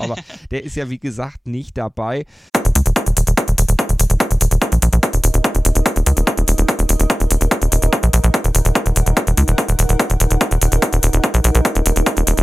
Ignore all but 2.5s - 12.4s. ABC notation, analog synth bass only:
X:1
M:4/4
L:1/16
Q:1/4=145
K:Ebm
V:1 name="Analog synth bass" clef=bass
z E,,, D,, E,,, z E,,, E,,, E,,, z E,,, E,,, E,,, z E,,, E,,, E,,, | z E,,, E,,, E,,, z B,,, B,,, B,,, z E,,, E,,, E,,, z E,,, E,,, E,,, | z E,,, D,, E,,, z E,,, E,,, E,,, z E,,, E,,, E,,, z E,,, E,,, E,,, | z E,,, E,,, E,,, z B,,, B,,, B,,, z E,,, E,,, E,,, z E,,, E,,, E,,, |
z E,,, D,, E,,, z E,,, E,,, E,,, z E,,, E,,, E,,, z E,,, E,,, E,,, | z E,,, E,,, E,,, z B,,, B,,, B,,, z E,,, E,,, E,,, z E,,, E,,, E,,, |]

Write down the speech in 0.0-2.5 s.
Aber der ist ja, wie gesagt, nicht dabei.